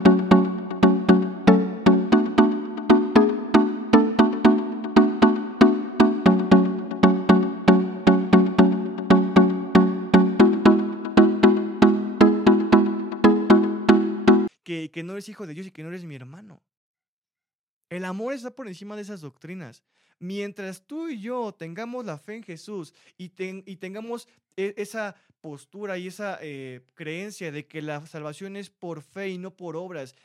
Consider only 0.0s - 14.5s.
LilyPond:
\new Staff \with { instrumentName = "Synth pluck" } { \time 4/4 \key fis \minor \tempo 4 = 116 <fis a cis' fis'>16 r16 <fis a cis' fis'>8. r16 <fis a cis' fis'>16 r16 <fis a cis' fis'>8 r16 <fis a cis' a'>8 r16 <fis a cis' fis'>16 r16 | <a b d' fis'>16 r16 <a b d' fis'>8. r16 <a b d' fis'>16 r16 <a b d' gis'>8 r16 <a b d' fis'>8 r16 <a b d' a'>16 r16 | <a b d' fis'>16 r16 <a b d' fis'>8. r16 <a b d' fis'>16 r16 <a b d' fis'>8 r16 <a b d' fis'>8 r16 <a b d' fis'>16 r16 | <fis a cis' fis'>16 r16 <fis a cis' fis'>8. r16 <fis a cis' fis'>16 r16 <fis a cis' fis'>8 r16 <fis a cis' fis'>8 r16 <fis a cis' fis'>16 r16 |
<fis a cis' fis'>16 r16 <fis a cis' fis'>8. r16 <fis a cis' fis'>16 r16 <fis a cis' fis'>8 r16 <fis a cis' fis'>8 r16 <fis a cis' fis'>16 r16 | <gis b e' fis'>16 r16 <gis b e' fis'>8. r16 <gis b e' fis'>16 r16 <gis b e' fis'>8 r16 <gis b e' fis'>8 r16 <gis b e' gis'>16 r16 | <gis b e' fis'>16 r16 <gis b e' fis'>8. r16 <gis b e' gis'>16 r16 <gis b e' fis'>8 r16 <gis b e' fis'>8 r16 <gis b e' fis'>16 r16 | }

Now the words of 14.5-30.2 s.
que, que no eres hijo de Dios y que no eres mi hermano. El amor está por encima de esas doctrinas. Mientras tú y yo tengamos la fe en Jesús y, y tengamos e, esa postura y esa eh, creencia de que la salvación es por fe y no por obras